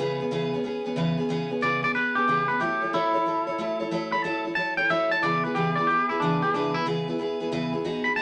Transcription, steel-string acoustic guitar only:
0.00 C#3 E3 B3 C#4 G#4 B4
0.20 B3 C#4 G#4 B4
0.31 C#3 E3 B3 C#4 G#4 B4
0.53 B3 C#4 G#4 B4
0.64 B3 C#4 G#4 B4
0.85 B3 C#4 G#4 B4
0.96 C#3 E3 B3 C#4 G#4 B4
1.17 B3 C#4 G#4 B4
1.29 C#3 E3 B3 C#4 G#4 B4
1.50 B3 C#4 G#4 B4
1.61 C#3 E3 B3 C#4 G#4 B4
1.83 B3 C#4 G#4 B4
1.94 B3 C#4 G#4 B4
2.15 B3 C#4 G#4 B4
2.27 C#3 E3 B3 C#4 G#4 B4
2.48 B3 C#4 G#4 B4
2.60 F#3 A3 E4 A4 C#5
2.82 E4 A4 C#5
2.93 F#3 A3 E4 A4 C#5
3.13 E4 A4 C#5
3.26 F#3 E4 A4 C#5
3.47 E4 A4 C#5
3.58 F#3 A3 E4 A4 C#5
3.80 E4 A4 C#5
3.91 F#3 A3 E4 A4 C#5
4.12 E4 A4 C#5
4.24 F#3 A3 E4 A4 C#5
4.45 E4 A4 C#5
4.56 F#3 E4 A4 C#5
4.78 E4 A4 C#5
4.90 F#3 A3 E4 A4 C#5
5.11 E4 A4 C#5
5.22 C#3 E3 B3 E4 G#4 B4
5.45 B3 E4 G#4 B4
5.55 C#3 E3 B3 E4 G#4 B4
5.77 B3 E4 G#4 B4
5.89 B3 E4 G#4 B4
6.10 B3 E4 G#4 B4
6.22 C#3 E3 B3 E4 G#4 B4
6.42 B3 E4 G#4 B4
6.54 C#3 E3 B3 E4 G#4 B4
6.76 B3 E4 G#4 B4
6.86 C#3 E3 B3 E4 G#4 B4
7.08 B3 E4 G#4 B4
7.19 B3 E4 G#4 B4
7.40 B3 E4 G#4 B4
7.52 C#3 E3 B3 E4 G#4 B4
7.73 B3 E4 G#4 B4
7.84 B3 D#4 F#4 G#4
8.05 D#4 F#4 G#4
8.17 B3 D#4 F#4

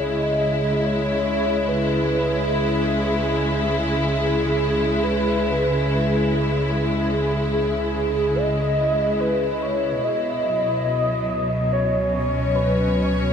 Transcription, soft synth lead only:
0.04 D#5
0.86 C#5
1.68 B4
4.20 G#4
5.03 B4
7.53 G#4
8.35 D#5
9.20 B4
9.62 C#5
10.03 D#5
11.73 C#5
12.55 B4

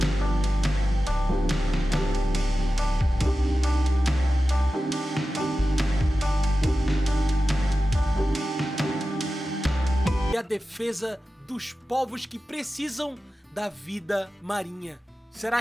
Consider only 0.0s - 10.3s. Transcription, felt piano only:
Already playing: F3 B3 D4 G4
1.29 F3 B3 D4 G4
1.90 F3 B3
1.94 D4 G4
3.20 D#3 C4 D4
3.26 G4
4.72 D#3 C4 D4 G4
5.33 D#3 C4
5.37 D4 G4
6.61 D#3 C4 D4
6.67 G4
8.15 D#3 C4 D4 G4
8.77 D#3 C4
8.81 D4 G4
10.05 F3 B3 D4
10.11 G4

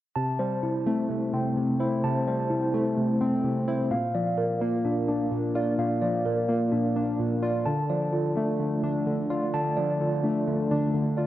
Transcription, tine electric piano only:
0.16 A5
0.39 C5
0.63 E4
0.86 C4
1.09 A3
1.33 C3
1.80 C5
2.04 A5
2.28 C5
2.50 E4
2.73 C4
2.97 A3
3.21 C3
3.68 C5
3.91 F5
4.15 D5
4.38 A#4
4.61 F4
4.85 D4
5.08 A#3
5.55 D5
5.79 F5
6.02 D5
6.26 A#4
6.48 F4
6.72 D4
6.96 A#3
7.43 D5
7.66 A5
7.90 D5
8.13 F4
8.36 D4
8.60 A3
8.83 D3
9.30 D5
9.54 A5
9.77 D5
10.01 F4
10.24 D4
10.47 A3
10.71 D3
11.17 D5

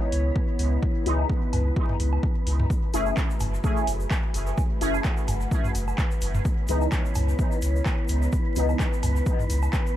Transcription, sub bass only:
0.12 C#2
0.59 C#2
1.06 C#2
1.53 C#2
2.00 C#2
2.47 C#2
2.94 F#1
3.41 F#1
3.87 F#1
4.34 F#1
4.81 F#1
5.28 F#1
5.75 F#1
6.22 F#1
6.69 C#2
7.15 C#2
7.62 C#2
8.09 C#2
8.56 C#2
9.03 C#2
9.50 C#2

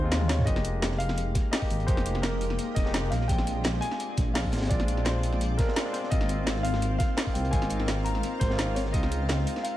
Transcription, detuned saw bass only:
Already playing: D#2
0.47 F1
1.71 G#1
1.88 F1
2.06 F1
2.76 F1
3.12 A#1
4.18 A#1
4.53 G#1
4.71 A#1
6.12 G#1
7.35 C2
7.53 G#1
7.70 G#1
8.41 G#1
8.94 C#2

